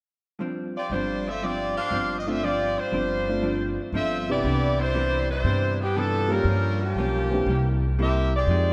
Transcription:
0.39 0.75 G2 soft
0.39 0.76 F3 soft
0.39 0.77 C4 medium
0.39 0.77 D4 soft
0.77 0.91 C4 medium
0.77 0.91 F4 medium
0.77 0.91 G4 medium
0.77 0.91 D5 medium
0.90 1.74 G1 medium
0.90 1.27 G2 medium
0.90 1.27 F3 medium
0.90 1.26 G3 medium
0.90 1.28 C4 medium
0.90 1.26 D4 medium
0.90 1.26 F4 medium
0.90 1.26 C5 medium
0.94 1.28 D4 medium
1.28 1.43 C4 medium
1.28 1.42 F4 medium
1.28 1.43 A4 medium
1.28 1.43 E5 medium
1.42 1.78 G2 soft
1.42 1.78 F3 soft
1.42 1.77 C4 medium
1.42 1.79 C4 medium
1.42 1.79 D4 medium
1.42 1.77 F4 medium
1.42 1.75 G4 medium
1.42 1.77 D5 loud
1.76 2.15 D4 medium
1.76 2.15 G4 medium
1.76 2.15 C5 medium
1.76 2.15 F5 loud
1.91 2.75 G1 medium
1.91 2.27 G2 medium
1.91 2.28 F3 medium
1.91 2.28 C4 medium
1.91 2.29 D4 medium
2.18 2.26 D#5 medium
2.26 2.41 A3 medium
2.26 2.41 C4 soft
2.26 2.42 C4 medium
2.26 2.41 D4 medium
2.26 2.41 F4 medium
2.26 2.42 F4 medium
2.26 2.43 A4 medium
2.26 2.43 E5 medium
2.42 2.78 G2 soft
2.42 2.79 F3 soft
2.42 2.77 C4 medium
2.42 2.79 C4 soft
2.42 2.80 D4 soft
2.42 2.77 F4 medium
2.42 2.78 G4 medium
2.42 2.77 D5 loud
2.78 3.79 G3 medium
2.78 3.79 D4 medium
2.78 3.79 F4 medium
2.78 3.79 C5 medium
2.92 3.77 G1 medium
2.92 3.29 G2 medium
2.92 3.29 F3 medium
2.92 3.30 C4 medium
2.92 3.30 D4 medium
3.28 3.91 A3 medium
3.28 3.91 C4 soft
3.28 3.92 D4 soft
3.28 3.92 F4 medium
3.42 3.79 G2 medium
3.42 3.79 F3 medium
3.42 3.80 C4 medium
3.42 3.80 D4 medium
3.92 4.40 G1 medium
3.92 4.30 G2 medium
3.92 4.30 F3 medium
3.92 4.31 C4 medium
3.92 4.27 C4 medium
3.92 4.31 D4 medium
3.92 4.27 F4 medium
3.92 4.27 A4 medium
3.92 4.27 E5 medium
4.28 4.92 C3 soft
4.28 4.92 G3 soft
4.28 4.92 B3 soft
4.28 4.80 B3 medium
4.28 4.92 D4 soft
4.28 4.93 E4 medium
4.28 4.79 E4 medium
4.28 4.80 G4 medium
4.28 4.80 D5 loud
4.44 5.41 C2 medium
4.44 4.80 C3 soft
4.44 4.81 E3 soft
4.44 4.81 B3 medium
4.44 4.81 D4 medium
4.80 5.29 G3 medium
4.80 5.29 D4 medium
4.80 5.30 E4 medium
4.80 5.29 C5 medium
4.95 5.31 C3 medium
4.95 5.31 E3 medium
4.95 5.32 B3 medium
4.95 5.32 D4 medium
5.30 5.77 G3 medium
5.30 5.77 D4 medium
5.30 5.78 E4 medium
5.30 5.77 C5 medium
5.44 6.42 G2 medium
5.44 5.82 C3 soft
5.44 5.82 E3 soft
5.48 5.83 B3 medium
5.48 5.83 D4 soft
5.82 5.97 E3 medium
5.82 5.97 B3 medium
5.82 5.96 D4 medium
5.82 5.97 G4 medium
5.96 6.32 C3 medium
5.96 6.32 E3 medium
5.96 6.31 F3 medium
5.96 6.33 B3 medium
5.96 6.31 B3 medium
5.96 6.31 D4 medium
5.96 6.33 D4 medium
5.96 6.31 A4 medium
6.29 6.44 G3 medium
6.29 6.81 G3 medium
6.29 6.44 A#3 medium
6.29 6.45 C#4 soft
6.29 6.82 C#4 medium
6.29 6.45 F4 soft
6.29 6.82 F4 medium
6.29 6.45 G4 medium
6.29 6.81 A#4 loud
6.45 6.92 G2 medium
6.45 6.83 G2 soft
6.45 6.83 F3 soft
6.50 6.84 A#3 medium
6.50 6.84 C#4 medium
6.82 7.44 F3 medium
6.82 7.78 A#3 medium
6.82 7.44 C#4 medium
6.82 7.79 G4 medium
6.95 7.43 B1 medium
6.95 7.33 G2 medium
6.95 7.33 F3 medium
6.99 7.34 A#3 medium
6.99 7.34 C#4 medium
7.31 7.45 E3 medium
7.31 7.46 A#3 medium
7.31 7.45 C4 medium
7.31 7.46 D4 medium
7.31 7.46 G4 medium
7.46 8.43 C2 medium
7.46 7.83 C3 medium
7.46 7.83 G3 medium
7.46 7.84 A#3 medium
7.46 7.85 E4 medium
7.99 8.34 C3 medium
7.99 8.34 G3 medium
7.99 8.34 A#3 medium
7.99 8.31 C4 medium
7.99 8.35 E4 medium
7.99 8.31 G4 medium
7.99 8.31 A#4 medium
7.99 8.31 E5 medium
8.36 8.72 C4 medium
8.36 8.72 G4 medium
8.36 8.72 G#4 medium
8.36 8.72 D5 loud
8.47 8.72 F2 medium
8.47 8.72 F3 soft
8.47 8.72 G#3 soft
8.47 8.72 D#4 medium
8.47 8.72 G4 medium

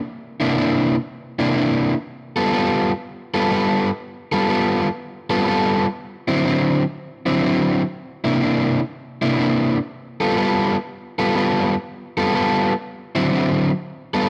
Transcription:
0.40 0.56 C3 medium
0.40 0.56 A#3 medium
0.40 0.57 D4 medium
0.40 0.57 E4 medium
0.57 0.94 C3 medium
0.57 0.94 A#3 medium
0.57 0.95 D4 medium
0.57 0.95 E4 medium
1.39 1.54 C3 medium
1.39 1.55 A#3 medium
1.39 1.55 D4 medium
1.39 1.55 E4 medium
1.55 1.92 C3 medium
1.55 1.93 A#3 medium
1.55 1.93 D4 medium
1.55 1.93 E4 medium
2.36 2.52 G3 medium
2.36 2.52 B3 medium
2.36 2.53 F4 medium
2.36 2.53 A4 loud
2.53 2.90 G3 medium
2.53 2.91 B3 medium
2.53 2.91 F4 medium
2.53 2.91 A4 medium
3.34 3.50 G3 medium
3.34 3.50 B3 medium
3.34 3.51 F4 medium
3.34 3.51 A4 medium
3.51 3.88 G3 medium
3.51 3.89 B3 medium
3.51 3.89 F4 medium
3.51 3.89 A4 medium
4.32 4.48 G3 medium
4.32 4.48 B3 medium
4.32 4.49 F4 medium
4.32 4.49 A4 medium
4.49 4.86 G3 medium
4.49 4.87 B3 medium
4.49 4.87 F4 medium
4.49 4.87 A4 medium
5.30 5.46 G3 medium
5.30 5.46 B3 medium
5.30 5.47 F4 medium
5.30 5.47 A4 medium
5.47 5.84 G3 medium
5.47 5.85 B3 medium
5.47 5.85 F4 medium
5.47 5.85 A4 medium
6.28 6.43 D3 medium
6.28 6.43 F#3 medium
6.28 6.44 C4 medium
6.28 6.44 E4 medium
6.44 6.82 D3 medium
6.44 6.82 F#3 medium
6.44 6.82 C4 medium
6.44 6.83 E4 medium
7.26 7.42 D3 medium
7.26 7.42 F#3 medium
7.26 7.43 C4 medium
7.26 7.43 E4 medium
7.43 7.81 D3 medium
7.43 7.81 F#3 medium
7.43 7.81 C4 medium
7.43 7.81 E4 medium
8.24 8.40 C3 medium
8.24 8.41 A#3 medium
8.24 8.41 D4 medium
8.24 8.41 E4 loud
8.41 8.79 C3 medium
8.41 8.79 A#3 medium
8.41 8.79 D4 medium
8.41 8.79 E4 medium
9.22 9.37 C3 medium
9.22 9.38 A#3 medium
9.22 9.38 D4 medium
9.22 9.38 E4 loud
9.38 9.76 C3 medium
9.38 9.77 A#3 medium
9.38 9.77 D4 medium
9.38 9.77 E4 medium
10.20 10.36 G3 medium
10.20 10.36 B3 medium
10.20 10.37 F4 medium
10.20 10.37 A4 medium
10.37 10.75 G3 medium
10.37 10.75 B3 medium
10.37 10.75 F4 medium
10.37 10.75 A4 medium
11.19 11.34 G3 medium
11.19 11.35 B3 medium
11.19 11.35 F4 medium
11.19 11.35 A4 medium
11.35 11.73 G3 medium
11.35 11.73 B3 medium
11.35 11.74 F4 medium
11.35 11.74 A4 medium
12.17 12.33 G3 medium
12.17 12.33 B3 medium
12.17 12.34 F4 medium
12.17 12.34 A4 medium
12.34 12.72 G3 medium
12.34 12.72 B3 medium
12.34 12.72 F4 medium
12.34 12.72 A4 medium
13.15 13.31 D3 medium
13.15 13.31 F#3 medium
13.15 13.31 C4 medium
13.15 13.32 E4 loud
13.32 13.70 D3 medium
13.32 13.70 F#3 medium
13.32 13.70 C4 medium
13.32 13.70 E4 medium
14.14 14.29 G3 medium
14.14 14.29 B3 medium
14.14 14.29 F4 medium
14.14 14.29 A4 loud

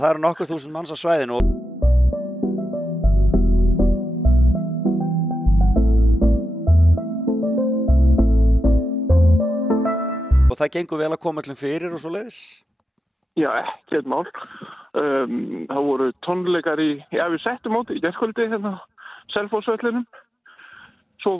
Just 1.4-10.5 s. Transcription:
1.40 5.72 E3 medium
1.40 1.58 G3 medium
1.40 5.72 G3 medium
1.40 1.58 B3 medium
1.40 5.72 B3 medium
1.40 1.58 E4 medium
1.40 1.58 F#4 medium
1.40 3.31 F#4 medium
1.82 2.07 B1 medium
1.82 1.94 D5 medium
2.13 2.24 D5 medium
2.42 2.64 G3 medium
2.42 2.64 B3 medium
2.42 2.64 E4 medium
2.42 2.64 F#4 medium
2.58 2.70 E5 medium
2.73 2.85 D5 medium
3.03 3.28 G1 medium
3.03 3.15 E5 medium
3.33 3.71 E1 loud
3.33 3.75 G3 medium
3.33 3.75 B3 medium
3.33 3.75 E4 medium
3.33 10.50 E4 medium
3.33 3.76 F#4 loud
3.33 3.58 E5 loud
3.79 3.92 E1 medium
3.79 4.00 G3 medium
3.79 4.00 B3 medium
3.79 4.00 E4 medium
3.79 4.00 F#4 medium
3.79 3.91 D5 medium
4.24 4.50 B1 loud
4.24 4.37 E5 medium
4.55 4.67 E5 medium
4.85 5.06 G3 medium
4.85 5.06 B3 medium
4.85 5.06 E4 medium
4.85 5.06 F#4 medium
5.00 5.12 G5 medium
5.31 5.43 G5 medium
5.46 5.71 G1 medium
5.61 5.73 F#5 medium
5.76 6.14 A1 loud
5.76 6.18 A3 medium
5.76 10.50 A3 medium
5.76 6.18 C4 medium
5.76 10.50 C4 medium
5.76 6.18 E4 medium
5.76 6.18 A4 loud
5.76 5.88 E5 loud
6.21 6.34 A1 medium
6.21 6.42 A3 medium
6.21 6.42 C4 medium
6.21 6.43 E4 medium
6.21 6.43 A4 medium
6.21 6.33 D5 medium
6.67 6.92 E2 medium
6.67 6.79 E5 medium
6.97 7.09 E5 medium
7.27 7.48 A3 medium
7.27 7.49 C4 medium
7.27 7.49 E4 medium
7.27 7.49 A4 medium
7.43 7.55 D5 medium
7.58 7.70 C5 medium
7.88 8.13 C2 medium
7.88 8.00 E5 medium
8.18 8.56 A1 loud
8.18 8.60 A3 medium
8.18 8.60 C4 medium
8.18 8.60 E4 medium
8.18 8.60 A4 loud
8.18 8.42 E5 medium
8.64 8.76 A1 medium
8.64 8.85 A3 medium
8.64 8.85 C4 medium
8.64 8.85 E4 medium
8.64 8.85 A4 medium
8.64 8.76 D5 medium
9.09 9.34 E2 medium
9.09 9.21 C5 medium
9.40 9.52 D5 medium
9.70 9.91 A3 medium
9.70 9.91 C4 medium
9.70 9.91 E4 medium
9.70 9.91 A4 medium
9.85 9.97 E5 medium
10.30 10.50 C2 medium

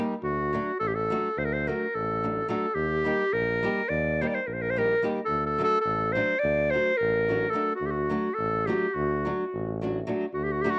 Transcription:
0.00 0.13 G3 medium
0.00 0.13 A#3 medium
0.00 0.14 D#4 medium
0.00 0.14 G4 medium
0.22 0.57 D2 medium
0.22 0.76 F#4 medium
0.53 0.70 F#3 medium
0.53 0.70 A3 medium
0.53 0.71 D4 medium
0.53 0.71 F#4 medium
0.80 1.15 A1 medium
0.80 0.89 A4 medium
0.88 0.97 G4 medium
0.95 1.40 A4 medium
1.10 1.27 F#3 medium
1.10 1.28 A3 medium
1.10 1.28 D4 medium
1.10 1.28 F#4 medium
1.37 1.72 D2 medium
1.37 1.46 C5 medium
1.45 1.54 A#4 medium
1.53 1.69 C5 medium
1.67 1.84 F#3 medium
1.67 1.85 A3 medium
1.67 1.85 D4 medium
1.67 1.85 F#4 medium
1.67 1.96 A#4 medium
1.95 2.43 A1 medium
1.95 2.49 A4 medium
2.23 2.40 F#3 soft
2.23 2.40 A3 soft
2.23 2.40 D4 soft
2.23 2.41 F#4 medium
2.48 2.65 F#3 medium
2.48 2.66 A3 medium
2.48 2.66 D4 medium
2.48 2.66 F#4 medium
2.48 2.76 A4 medium
2.74 3.10 D#2 medium
2.74 3.34 G4 medium
3.04 3.22 G3 medium
3.04 3.22 A#3 medium
3.04 3.23 D#4 medium
3.04 3.23 G4 medium
3.33 3.67 A#1 medium
3.33 3.90 A#4 loud
3.63 3.80 G3 medium
3.63 3.80 A#3 medium
3.63 3.80 D#4 medium
3.63 3.81 G4 medium
3.89 4.24 D#2 loud
3.89 4.23 D5 medium
4.21 4.38 G3 medium
4.21 4.39 A#3 medium
4.21 4.39 D#4 soft
4.21 4.39 G4 medium
4.21 4.29 C5 medium
4.28 4.36 D5 medium
4.35 4.48 C5 medium
4.47 4.95 A#1 medium
4.47 4.55 A#4 medium
4.53 4.63 C5 medium
4.62 4.71 A#4 medium
4.70 4.80 C5 medium
4.76 4.93 G3 medium
4.76 4.93 A#3 soft
4.76 4.93 D#4 soft
4.76 4.94 G4 soft
4.76 5.02 A#4 medium
5.02 5.19 G3 medium
5.02 5.19 A#3 medium
5.02 5.19 D#4 medium
5.02 5.19 G4 medium
5.25 5.62 D2 medium
5.25 5.46 A4 medium
5.46 5.63 A4 medium
5.58 5.75 F#3 medium
5.58 5.76 A3 medium
5.58 5.76 D4 medium
5.58 5.76 F#4 medium
5.64 5.80 A4 loud
5.81 6.19 A1 medium
5.81 6.14 A4 medium
6.12 6.33 F#3 medium
6.12 6.41 C5 medium
6.16 6.33 A3 medium
6.16 6.34 D4 medium
6.16 6.34 F#4 medium
6.39 6.78 D2 loud
6.39 6.72 D5 medium
6.71 6.90 F#3 soft
6.71 6.91 A3 medium
6.71 6.91 D4 soft
6.71 6.99 C5 medium
6.75 6.92 F#4 medium
6.97 7.49 A1 medium
6.97 7.52 A#4 medium
7.28 7.45 F#3 medium
7.28 7.45 A3 soft
7.28 7.46 D4 medium
7.28 7.46 F#4 medium
7.50 7.71 F#3 medium
7.50 7.75 A4 medium
7.54 7.71 A3 medium
7.54 7.71 D4 medium
7.54 7.72 F#4 medium
7.76 7.88 F#4 medium
7.81 8.16 D2 medium
7.86 7.93 G4 medium
7.91 8.36 F#4 medium
8.10 8.28 F#3 medium
8.10 8.28 A3 medium
8.10 8.28 D4 medium
8.10 8.29 F#4 medium
8.35 8.68 A4 medium
8.39 8.73 A1 medium
8.66 8.85 F#3 medium
8.66 8.86 A3 medium
8.66 8.86 D4 medium
8.66 8.86 F#4 medium
8.66 8.96 G4 medium
8.94 9.30 D2 medium
8.94 9.82 F#4 medium
9.25 9.43 F#3 medium
9.25 9.43 A3 soft
9.25 9.44 D4 medium
9.25 9.44 F#4 medium
9.54 10.02 A1 medium
9.81 9.98 F#3 medium
9.81 9.99 A3 soft
9.81 9.99 D4 medium
9.81 10.00 F#4 medium
10.07 10.24 F#3 medium
10.07 10.24 A3 medium
10.07 10.25 D4 medium
10.07 10.25 F#4 medium
10.33 10.68 D2 medium
10.33 10.45 F#4 medium
10.44 10.53 G4 medium
10.52 10.63 F#4 medium
10.61 10.79 F#3 medium
10.61 10.79 A3 medium
10.61 10.79 D4 medium
10.61 10.72 G4 medium
10.66 10.79 F#4 medium
10.70 10.79 F#4 loud

